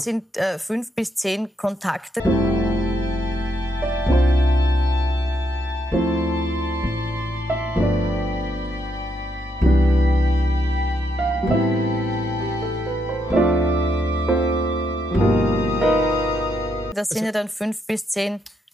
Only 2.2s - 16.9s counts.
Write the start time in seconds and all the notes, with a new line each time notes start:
Already playing: E5
2.25 F1 G3 A3 C4 E4 G5 A5
3.82 D5
4.06 C2 C4 D4
4.11 F4 C5
5.91 D2 F3 A3 C4 E4 D5 C6
6.83 A1
7.50 E5
7.76 G1 F3 A3 B3 G5 B5
7.80 D4 D5
9.61 C2 E3 G3 B3 G4 G5
9.66 D4
11.19 F5
11.43 G3 B3 A4 G5
11.47 A1 C4 E5
11.54 E4
12.41 G4
12.62 A4
12.86 B4
13.09 C5
13.29 D2 F3 A3 C4 E5 D6
13.33 F4 A4 D5 E5
13.37 D4
14.28 C4 F4 A4 C5
15.11 G1 F3 G3 G4 D#6
15.15 B2 F5 A#5
15.21 A#3 D#4 F4 G4 A#4
15.81 D#4 A#4 B4 D#5